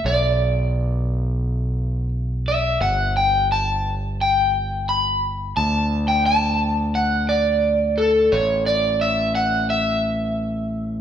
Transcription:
X:1
M:4/4
L:1/16
Q:1/4=87
K:Glyd
V:1 name="Overdriven electric guitar"
d12 z2 e2 | f2 g2 a4 g4 b4 | a3 g a4 f2 d4 A2 | c2 d2 e2 f2 e8 |]
V:2 name="Fingered electric bass" clef=bass
B,,,16 | G,,,16 | D,,16 | A,,,16 |]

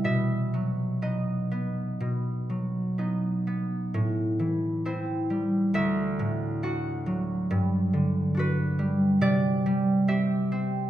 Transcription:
X:1
M:4/4
L:1/8
Q:1/4=68
K:Bphr
V:1 name="Harp"
[de]2 ^d6 | z2 c2 e2 f2- | f2 B2 d2 e2 |]
V:2 name="Harp"
B,, F, [B,^D] B, B,, F, [B,D] B, | A,, E, [CE] G, D,, A,, [DF] F, | G,, D, [DF] G, C, G, [CG] C |]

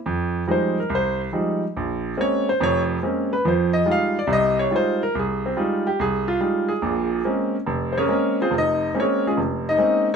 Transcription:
X:1
M:4/4
L:1/8
Q:"Swing" 1/4=142
K:Fm
V:1 name="Grand piano"
z2 c B c z3 | z2 d c d z2 =B | c e f =d e _d c B | A C z G A F z A- |
A2 z3 [DABcd]2 [CFAc] | [Ee]2 [DABd] [A,DFA] z [Ee]2 z |]
V:2 name="Grand piano" clef=bass
F,,2 [F,G,A,E] z C,,2 [F,G,A,E] z | B,,,2 [A,B,CD] z [F,,,F,,]2 [A,B,CD] z | [F,,F,]2 [G,A,EF] z [C,,C,]2 [G,A,EF] z | C,,2 [G,A,EF] z C,,2 [G,A,EF] z |
[B,,,B,,]2 [A,B,CD] z F,,,2 [A,B,CD] z | F,,,2 [A,B,CD] z F,,,2 [A,B,CD] z |]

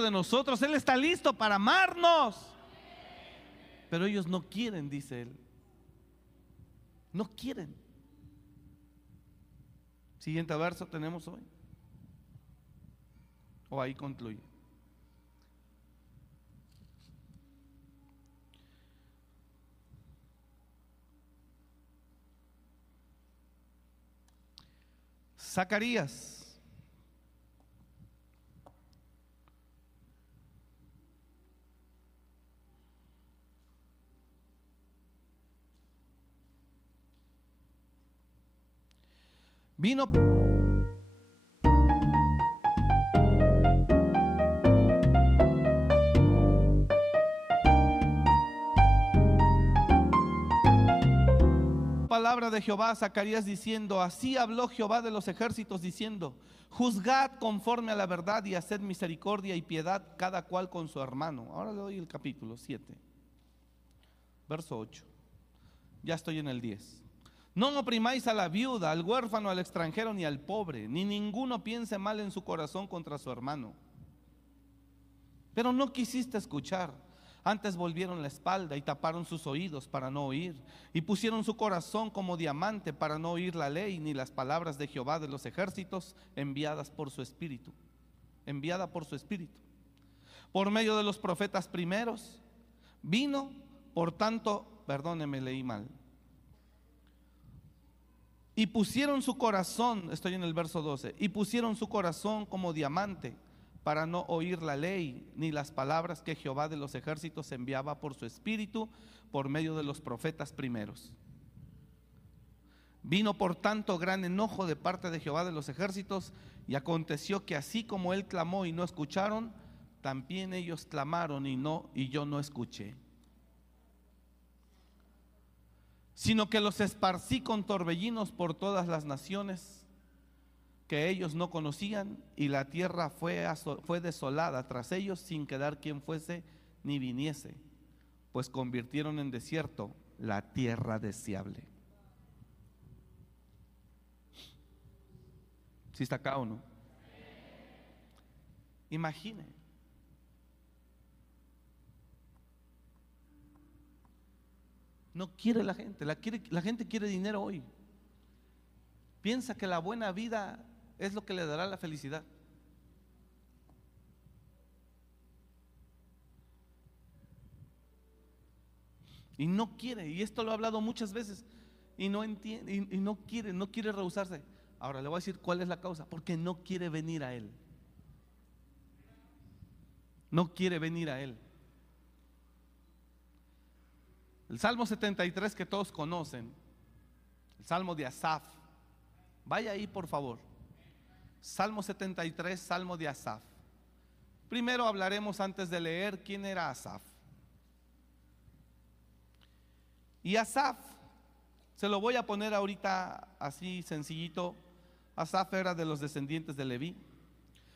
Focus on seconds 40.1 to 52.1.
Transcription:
X:1
M:4/4
L:1/16
Q:"Swing 16ths" 1/4=80
K:Cm
V:1 name="Upright piano"
B4 z4 (3b2 a2 b2 (3b2 a2 g2 | (3f2 e2 f2 (3e2 g2 e2 (3d2 e2 f2 (3=e2 _e2 d2- | d3 z d e2 f g3 b3 g2- | g b2 a g c'2 b a f2 c2 z3 |]
V:2 name="Upright piano"
[F,B,D]2 z6 [E,B,D]2 z6 | [G,A,E]2 z2 [F,G,_D]4 [F,B,C]4 [=E,^F,C]2 z2 | [F,B,D]2 z6 [B,DE]8 | [G,A,E]4 [F,G,_D]2 z2 [F,B,C]2 z2 [=E,^F,C]4 |]
V:3 name="Upright bass" clef=bass
G,,,4 z4 C,, z D,,2 z2 G,,, z | F,,,4 E,,4 A,,, z C,,2 D,,4 | G,,,4 z4 C,, z D,,2 z2 G,,, z | F,,,4 E,,4 A,,, z C,,2 D,,4 |]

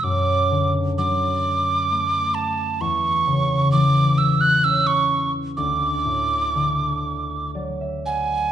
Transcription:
X:1
M:3/4
L:1/16
Q:1/4=64
K:Dlyd
V:1 name="Tin whistle"
d'3 z d'6 a2 | c'4 d'2 e' f' e' c'2 z | d'8 z2 g2 |]
V:2 name="Harp"
z12 | z12 | z8 d e f2 |]
V:3 name="Harp" clef=bass
F,,2 D,2 F,4 A,4 | E,,2 C,2 E,4 C4 | D,,2 A,,2 D,4 F,4 |]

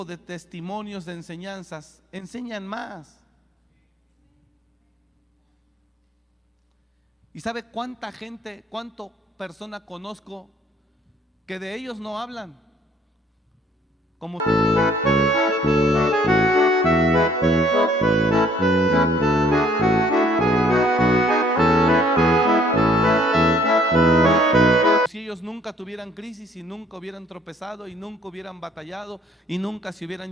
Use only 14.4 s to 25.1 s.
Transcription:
X:1
M:2/4
L:1/16
Q:1/4=101
K:A
V:1 name="Accordion"
A2 B2 c3 A | A3 G F4 | e2 B2 c3 c | B2 A2 B3 z |
A2 G2 F2 E2 | G2 F2 F2 G2 | A2 B2 G2 E2 | A2 B2 e2 e2 |
[K:E] B2 c2 B2 B2 |]
V:2 name="Accordion"
z2 [CEA]2 z2 [CEA]2 | z2 [A,DF]2 z2 [A,DF]2 | z2 [G,B,E]2 z2 [G,B,E]2 | z2 [A,CE]2 z2 [A,CE]2 |
z2 [A,DF]2 z2 [A,DF]2 | z2 [B,^DF]2 z2 [B,DF]2 | z2 [A,B,E]2 z2 [G,B,E]2 | z2 [A,CE]2 z2 [A,CE]2 |
[K:E] z2 [G,B,E]2 z2 [G,B,E]2 |]
V:3 name="Trumpet"
z8 | z8 | z8 | z8 |
A,8 | B,8 | C4 B,4 | C6 z2 |
[K:E] D8 |]
V:4 name="Tuba" clef=bass
A,,,4 C,,2 z2 | D,,4 A,,,2 z2 | E,,4 E,,2 z2 | A,,,4 F,,2 E,,2 |
D,,4 A,,,2 z2 | B,,,4 B,,,2 z2 | E,,4 E,,2 z2 | A,,,4 E,,2 z2 |
[K:E] E,,4 B,,,2 z2 |]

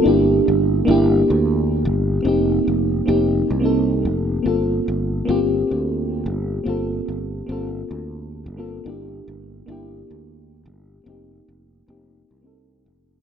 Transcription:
X:1
M:4/4
L:1/16
Q:"Swing 16ths" 1/4=109
K:Gm
V:1 name="FM electric piano"
[B,D=EG]6 [B,DEG]8- [B,DEG]2 | [B,CEG]6 [B,CEG]4 [B,CEA]6 | [B,CFA]6 [B,CFG]8- [B,CFG]2 | [B,CFA]6 [B,CFA]8 [B,CFA]2 |
[B,D=EG]6 [B,DEG]8- [B,DEG]2 | [B,CEG]6 [B,CEG]4 [B,CEA]6 |]
V:2 name="Fretless electric bass" clef=bass
G,,,2 z G,,,2 z G,,,2 z D,,4 G,,,2 z | F,,,2 z F,,,2 z F,,,2 z C,,4 F,,,2 z | G,,,2 z G,,,2 z G,,,2 z D,,4 G,,,2 z | G,,,2 z G,,,2 z G,,,2 z D,,4 G,,,2 z |
G,,,2 z G,,,2 z G,,,2 z D,,4 G,,,2 z | F,,,2 z F,,,2 z F,,,2 z C,,4 F,,,2 z |]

